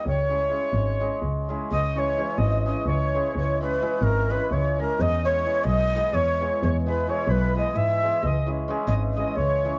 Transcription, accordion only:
\new Staff \with { instrumentName = "Accordion" } { \time 7/8 \key cis \minor \tempo 4 = 129 cis''2~ cis''8 r4 | dis''8 cis''4 dis''8 dis''8 cis''4 | cis''8 b'4 ais'8 b'8 cis''8 ais'8 | dis''8 cis''4 dis''4 cis''4 |
cis''8 b'8 cis''8 b'8 dis''8 e''4 | dis''8 r4 dis''8 dis''8 cis''4 | }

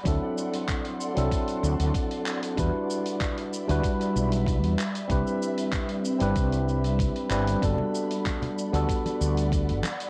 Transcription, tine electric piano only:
\new Staff \with { instrumentName = "Tine electric piano" } { \time 4/4 \key g \major \tempo 4 = 95 <fis c' d' e' a'>4.~ <fis c' d' e' a'>16 <fis c' d' e' a'>2~ <fis c' d' e' a'>16 | <g d' e' fis' b'>4.~ <g d' e' fis' b'>16 <g d' e' fis' b'>4.~ <g d' e' fis' b'>16 r8 | <c' d' e' g' b'>4.~ <c' d' e' g' b'>16 <c' d' e' g' b'>4.~ <c' d' e' g' b'>16 <c' d' e' g' b'>16 r16 | <g b d' fis' a'>4.~ <g b d' fis' a'>16 <g b d' fis' a'>4.~ <g b d' fis' a'>16 r8 | }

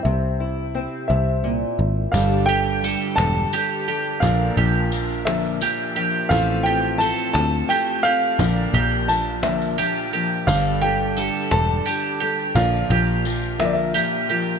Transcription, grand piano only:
\new Staff \with { instrumentName = "Grand piano" } { \time 6/8 \key g \dorian \tempo 4. = 58 r2. | <g,, g, g d' a' d''>2. | <bes,, bes, f d' bes' d''>2. | <a,, a, f c' a' c''>2. |
<bes,, bes, f d' bes' d''>2. | <g,, g, g d' a' d''>2. | <bes,, bes, f d' bes' d''>2. | }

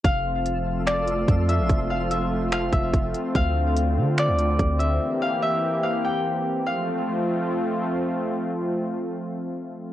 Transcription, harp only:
\new Staff \with { instrumentName = "Harp" } { \time 4/4 \key f \major \tempo 4 = 145 f''2 d''4. e''8 | r8 f''8 e''4 f''8 e''8 r4 | f''2 d''4. e''8 | r8 f''8 e''4 f''8 g''8 r4 |
f''2. r4 | r1 | }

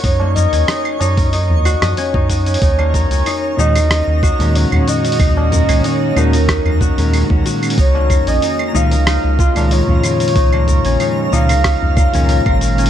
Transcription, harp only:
\new Staff \with { instrumentName = "Harp" } { \time 4/4 \key ees \minor \tempo 4 = 93 ees'16 bes16 bes'16 des'16 ees'16 r16 ees'16 bes'16 ees'16 r16 ges'16 ees''16 des'16 ees'16 ges'16 des'16 | ees'16 bes16 bes'16 des'16 ees'16 r16 ees'16 bes'16 ees'16 r16 ges'16 r8. ges'16 r16 | ees'16 bes16 bes'16 des'16 ees'16 r16 ees'16 bes'16 ees'16 r16 ges'16 r8. ges'16 r16 | ees'16 bes16 bes'16 des'16 ees'16 r16 ees'16 bes'16 ees'16 r16 f'16 r8. f'16 r16 |
ees'16 bes16 bes'16 des'16 ees'16 r16 ees'16 bes'16 ees'16 r16 f'16 des'16 bes'16 bes'16 bes'16 des'16 | }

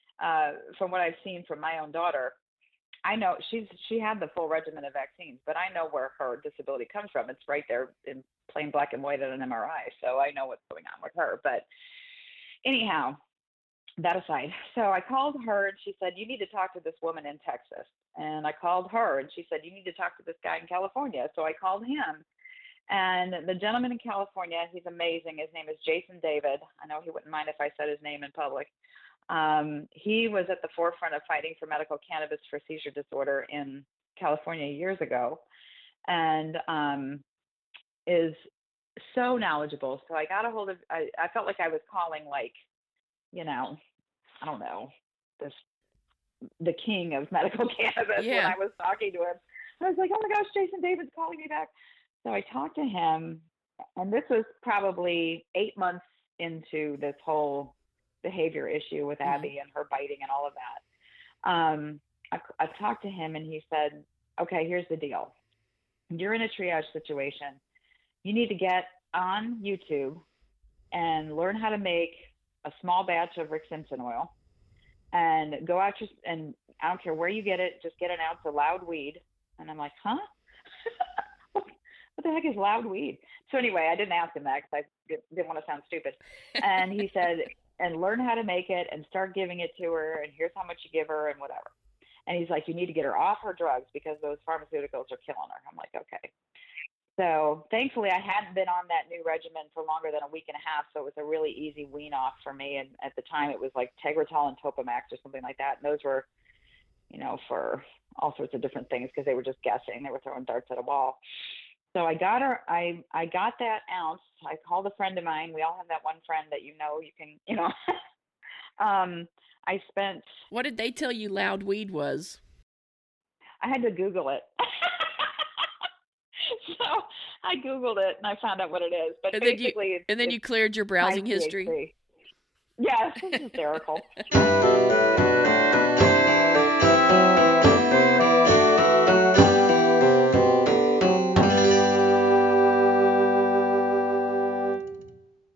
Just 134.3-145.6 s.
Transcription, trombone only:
\new Staff \with { instrumentName = "Trombone" } { \time 6/8 \key g \major \tempo 4. = 65 e'4. d'4.~ | d'4. c'4. | b4. a4. | b4. c'8 b8 c'8 |
b2.~ | b2. | }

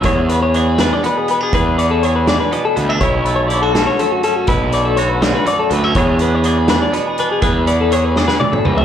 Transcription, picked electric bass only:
\new Staff \with { instrumentName = "Picked electric bass" } { \clef bass \time 6/8 \key e \mixolydian \tempo 4. = 81 e,2 r4 | e,2 r8 d,8 | b,,2 r4 | b,,2 r8 d,8 |
e,2 r4 | e,2 r8 cis,8 | }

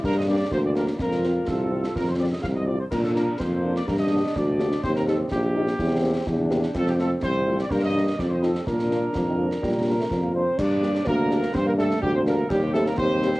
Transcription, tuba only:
\new Staff \with { instrumentName = "Tuba" } { \clef bass \time 2/4 \key g \minor \tempo 4 = 125 g,4 d,4 | f,4 c,4 | f,4 c,4 | bes,4 f,4 |
g,4 d,4 | ees,4 bes,,4 | e,4 e,4 | f,4 c,4 |
g,4 f,4 | bes,4 f,4 | bes,4 f,4 | g,4 d,4 |
g,4 d,4 | ees,4 ees,4 | }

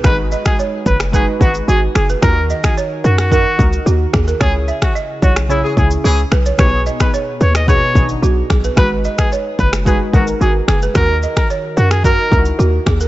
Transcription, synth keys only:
\new Staff \with { instrumentName = "Synth keys" } { \time 4/4 \key gis \minor \tempo 4 = 110 <gis dis' fis' ais' b'>2 <gis dis' fis' b'>8 <gis dis' fis' b'>4. | <dis dis' eis' fis' ais'>2 <dis dis' fis' ais'>8 <dis dis' fis' ais'>4. | <cis cis' e' gis'>2 <cis cis' e' gis'>8 <cis cis' e' gis'>4. | <b, b dis' g' gis'>2 <b, b dis' gis'>8 <b, b d' dis' gis'>4. |
<gis dis' fis' b'>2 <gis dis' fis' b'>8 <gis dis' fis' ais'>4. | <dis dis' fis' ais'>2 <dis dis' fis' ais'>8 <dis dis' e' fis' ais'>4. | }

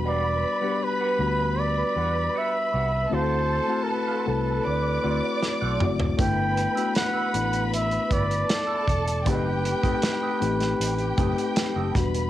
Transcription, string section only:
\new Staff \with { instrumentName = "String section" } { \time 4/4 \key b \phrygian \tempo 4 = 78 <b' b''>1 | <a' a''>2 <d'' d'''>2 | <b' b''>2. <a' a''>4 | <g' g''>2 <g' g''>4. <b' b''>8 | }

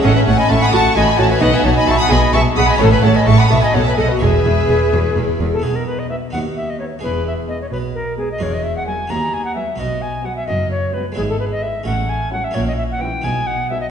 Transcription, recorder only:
\new Staff \with { instrumentName = "Recorder" } { \time 6/8 \key e \major \tempo 4. = 87 a'16 b'16 cis''16 dis''16 e''16 fis''16 fis''8 dis''8 cis''16 b'16 | b'16 b'16 cis''16 dis''16 e''16 fis''16 dis''8 e''8 fis''16 dis''16 | a'16 b'16 cis''16 dis''16 e''16 fis''16 e''16 dis''16 cis''16 b'16 a'16 fis'16 | gis'2~ gis'8 r16 a'16 |
\key b \major gis'16 ais'16 b'16 dis''16 e''8 fis''8 e''16 dis''16 cis''8 | b'8 e''8 dis''16 cis''16 b'8 ais'8 gis'16 dis''16 | cis''16 dis''16 e''16 fis''16 gis''8 ais''8 gis''16 fis''16 e''8 | dis''8 gis''8 fis''16 e''16 dis''8 cis''8 b'16 r16 |
\key e \major gis'16 a'16 b'16 dis''16 e''8 fis''8 gis''8 fis''16 e''16 | cis''16 dis''16 e''16 fis''16 g''8 gis''8 fis''8 e''16 dis''16 | }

